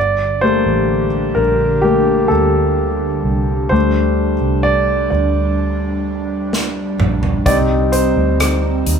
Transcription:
Already playing: G1 D3 G3 D4 G4 D5
0.41 G3 A3 A#3 C5
0.66 A1
1.35 A#1 A#4
1.82 G3 A3 A#3 G4
2.28 D2 A4
3.24 C2
3.69 D2 G3 A3 D4 C5
4.41 C2
4.63 D5
5.10 D2 D5
6.53 snare
6.99 A#1, mid tom
7.23 floor tom
7.46 C2 G3 C4 D#4 D5, kick, closed hi-hat
7.92 C5, closed hi-hat
8.16 D2
8.40 cross-stick, closed hi-hat
8.86 D#2, closed hi-hat

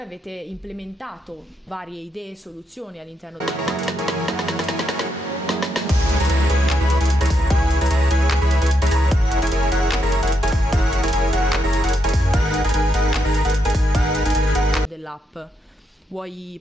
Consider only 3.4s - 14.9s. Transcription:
Already playing: F#2 E3 F#3 A#3 E4 G#4 A#4, riser
3.48 E4 G#4 A#4 C#5 F#5, snare, closed hi-hat
3.58 E4 G#4 A#4 C#5 A#5
3.66 F#3 A#3 E4 G#4, snare, closed hi-hat
3.79 E4 G#4 A#4 C#5 F#5, closed hi-hat
3.83 closed hi-hat
3.88 snare, closed hi-hat
3.99 E4 G#4 A#4 C#5 G#5, closed hi-hat
4.08 E4 G#4 A#4 C#5 G#5, snare, closed hi-hat
4.27 F#3 A#3 E4 G#4 A#4 C#5 F#5, snare, closed hi-hat
4.39 snare
4.48 snare, closed hi-hat
4.59 E4 G#4 A#4 C#5 G#5, snare, closed hi-hat
4.64 closed hi-hat
4.69 E4 G#4 A#4 C#5 G#5, snare, closed hi-hat
4.79 snare
4.89 E4 G#4 A#4 C#5 F#5, snare, closed hi-hat
4.99 snare
5.09 swell
5.48 F#3 A#3 E4 G#4, snare
5.62 snare
5.76 snare
5.89 C#2 E4 G#4 B4 C#5 G#5, kick, closed hi-hat, crash, downlifter
6.09 closed hi-hat
6.20 C#2 E4 G#4 B4 C#5 A#5, closed hi-hat
6.25 closed hi-hat
6.30 C#2 E4 G#4 B4 C#5 A#5, closed hi-hat
6.50 C#2 E4 G#4 B4 C#5 G#5, closed hi-hat
6.70 C#2 E4 G#4 B4 C#5 G#5, clap, closed hi-hat
6.80 C#2 E4 G#4 B4 C#5 B5
6.90 closed hi-hat
7.01 C#2 E4 G#4 B4 C#5 G#5, closed hi-hat
7.05 closed hi-hat
7.10 closed hi-hat
7.21 C#2 E4 G#4 B4 C#5 A#5, closed hi-hat
7.26 closed hi-hat
7.30 C#2 E4 G#4 B4 C#5 A#5, kick, open hi-hat
7.50 C#2 E4 G#4 B4 C#5 G#5, kick, closed hi-hat
7.71 closed hi-hat
7.81 C#2 E4 G#4 B4 C#5 A#5, closed hi-hat
7.86 closed hi-hat
7.91 C#2 E4 G#4 B4 C#5 A#5, closed hi-hat
8.11 C#2 E4 G#4 B4 C#5 G#5, closed hi-hat
8.31 C#2 E4 G#4 B4 C#5 G#5, clap, closed hi-hat
8.42 C#2 E4 G#4 B4 C#5 B5
8.51 closed hi-hat
8.62 C#2 E4 G#4 B4 C#5 G#5, closed hi-hat
8.66 closed hi-hat
8.71 closed hi-hat
8.82 C#2 E4 G#4 B4 C#5 A#5, closed hi-hat
8.87 closed hi-hat
8.91 C#2 E4 G#4 B4 C#5 A#5, open hi-hat
9.11 F#1 F#5, kick, closed hi-hat
9.32 closed hi-hat
9.42 F#1 E4 G#4 A#4 C#5 G#5, closed hi-hat
9.47 closed hi-hat
9.52 F#1 E4 G#4 A#4 C#5 G#5, closed hi-hat
9.72 F#1 E4 G#4 A#4 C#5 F#5, closed hi-hat
9.92 F#1 E4 G#4 A#4 C#5 F#5, clap, closed hi-hat
10.03 F#1 E4 G#4 A#4 C#5 A#5
10.12 closed hi-hat
10.23 F#1 E4 G#4 A#4 C#5 F#5, closed hi-hat
10.28 closed hi-hat
10.32 closed hi-hat
10.43 F#1 E4 G#4 A#4 C#5 G#5, closed hi-hat
10.48 closed hi-hat
10.52 F#1 E4 G#4 A#4 C#5 G#5, kick, open hi-hat
10.72 F#1 E4 G#4 A#4 C#5 F#5, kick, closed hi-hat
10.93 closed hi-hat
11.03 F#1 E4 G#4 A#4 C#5 G#5, closed hi-hat
11.08 closed hi-hat
11.13 F#1 E4 G#4 A#4 C#5 G#5, closed hi-hat
11.33 F#1 E4 G#4 A#4 C#5 F#5, closed hi-hat
11.53 F#1 E4 G#4 A#4 C#5 F#5, clap, closed hi-hat
11.64 F#1 E4 G#4 A#4 C#5 A#5
11.73 closed hi-hat
11.84 F#1 E4 G#4 A#4 C#5 F#5, closed hi-hat
11.89 closed hi-hat
11.93 closed hi-hat
12.04 F#1 E4 G#4 A#4 C#5 G#5, closed hi-hat
12.09 closed hi-hat
12.13 F#2 E4 G#4 A#4 C#5 G#5, kick, open hi-hat
12.34 G#1 D#4 G#4 A#4 B4 F#5, kick, closed hi-hat
12.54 closed hi-hat
12.64 G#1 D#4 G#4 A#4 B4 G#5, closed hi-hat
12.69 closed hi-hat
12.74 G#1 D#4 G#4 A#4 B4 G#5, closed hi-hat
12.94 G#1 D#4 G#4 A#4 B4 F#5, closed hi-hat
13.14 G#1 D#4 G#4 A#4 B4 F#5, clap, closed hi-hat
13.25 G#1 D#4 G#4 A#4 B4 A#5
13.34 closed hi-hat
13.45 G#1 D#4 G#4 A#4 B4 F#5, closed hi-hat
13.50 closed hi-hat
13.54 closed hi-hat
13.65 G#1 D#4 G#4 A#4 B4 G#5, closed hi-hat
13.70 closed hi-hat
13.75 G#1 D#4, kick, open hi-hat
13.95 G#1 D#4 G#4 A#4 B4 F#5, kick, closed hi-hat
14.15 closed hi-hat
14.25 G#1 D#4 G#4 A#4 B4 G#5, closed hi-hat
14.30 closed hi-hat
14.35 G#1 D#4 G#4 A#4 B4 G#5, closed hi-hat
14.55 G#1 D#4 G#4 A#4 B4 F#5, closed hi-hat
14.75 G#1 D#4 G#4 A#4 B4 F#5, clap, closed hi-hat

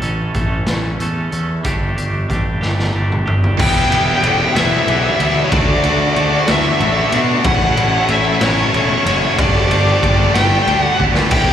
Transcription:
Already playing: A2 E3
0.02 A1 A3 C#4 A4, closed hi-hat
0.34 A1 E3 A3 C#4 A4, kick, closed hi-hat
0.67 A1 A3 C#4 A4, snare, closed hi-hat
1.00 E2 E3 A3 C#4 A4, closed hi-hat
1.31 E2 A3 C#4 A4, closed hi-hat
1.64 G1 G3 A3 D4 G4, kick, closed hi-hat
1.97 G1 A3 D4 G4, closed hi-hat
2.29 A1 G3 A3 D4 G4, kick, closed hi-hat
2.61 G1 A3 D4 G4, snare
2.79 snare
2.93 G1 G3 A3 D4 G4
3.12 mid tom
3.26 G1 A3 D4 G4, mid tom
3.44 floor tom
3.58 E1 E3 G3 B3 E4 G4 E5 G5, kick, crash
3.89 E1 G3 B3 E4, ride
4.23 E1 E3 G3 B3 E4, ride
4.54 E1 G3 B3 E4 E5, snare, ride
4.86 B1 E3 G3 B3 E4, ride
5.19 D2 G3 B3 E4, ride
5.44 C#5
5.51 D2 D3 A3 D4 F#4 D5, kick, ride
5.83 D2 A3 D4 F#4, ride
6.15 D2 D3 A3 D4 F#4, ride
6.48 D2 A3 D4 F#4 E5, snare, ride
6.79 A1 D3 A3 D4 F#4, ride
7.12 B2 A3 D4 F#4, ride
7.44 A1 A2 E3 A3 C#4 E4 C#5 F#5 A5, kick, ride
7.77 A1 A3 C#4 E4, ride
8.08 A1 E3 A3 C#4 E4 E5, ride
8.41 A1 A3 C#4 E4 C#5, snare, ride
8.73 E1 E3 A3 C#4 E4, ride
9.05 F#1 A3 C#4 E4 C#5, ride
9.36 G1 G3 A3 D4 G4 D5, kick, ride
9.40 G4 D5
9.68 G1 A3 D4 G4, ride
10.01 G1 G3 A3 D4 G4, kick, ride
10.34 G1 A3 D4 G4 G5, snare, ride
10.67 D2 G3 A3 D4 G4, ride
10.82 F#5
10.98 D2 A3 D4 G4, kick
11.15 snare
11.30 E1 E3 B3 E4 G4 E5 G5, kick, ride, crash

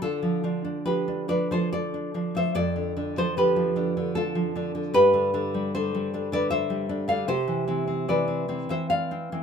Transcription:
0.02 D3 F4 A4
0.23 F3
0.44 F3 D4
0.65 D4
0.86 F3 G4 B4
1.08 D4
1.28 F3 D4 B4 D5
1.51 F3 A4 C5
1.73 A4 D5
1.94 D4
2.14 F3 D4
2.35 F3 C5 E5
2.55 F2 A4 D5
2.76 D3
2.97 D3 D4
3.17 F3 A4 C5
3.37 D3 G4 B4
3.56 F3
3.76 D3 D4
3.97 D3
4.15 F4 A4
4.35 F3
4.56 D3 D4
4.75 D3
4.94 G2 G4 B4
5.13 D3
5.34 D3 D4
5.54 G3
5.75 D3 A4 C5
5.95 G3
6.14 D3 D4
6.32 D3 B4 D5
6.50 C5 E5
6.70 G3
6.89 D3 D4
7.08 D3 D5 F5
7.28 C3 G4 C5
7.48 E3
7.68 E3 C4
7.87 C4
8.08 E3 B4 D5
8.28 C4
8.48 E3 C4
8.69 E3 C5 E5
8.90 D5 F5
9.11 C4
9.32 E3 C4

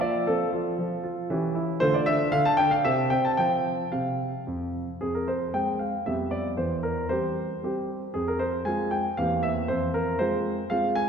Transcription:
Already playing: A#3
0.01 F4 D5
0.27 F3 C4 F4 A4
0.53 F4
0.78 F3
1.04 F4
1.30 E3 C#4 G4
1.55 E4
1.80 D3 A3 F4 C5
1.94 D5
2.06 D4 E5
2.32 D3 F5
2.45 A5
2.57 D4 G5
2.71 F5
2.84 C3 C4 G4 E5
3.10 C4 G5
3.25 A5
3.37 F3 C4 F4 G5
3.92 C3 F5
4.47 F2
5.01 F2 G#4
5.15 A#4
5.28 C5
5.54 G#3 C4 G5
5.79 F5
6.06 F2 G3 B3 G4 E5
6.31 D5
6.57 E2 C5
6.83 A#4
7.09 G3 C4 G4 C5
7.63 G3 C4 G4
8.14 F2 G#4
8.28 A#4
8.39 C5
8.65 G#3 C4 F4 G#5
8.91 G5
9.17 E2 A#3 C4 G4 F5
9.43 E5
9.68 F2 C5
9.94 A#4
10.19 G#3 C4 F4 C5
10.70 G#3 C4 F4 F5
10.95 G#5

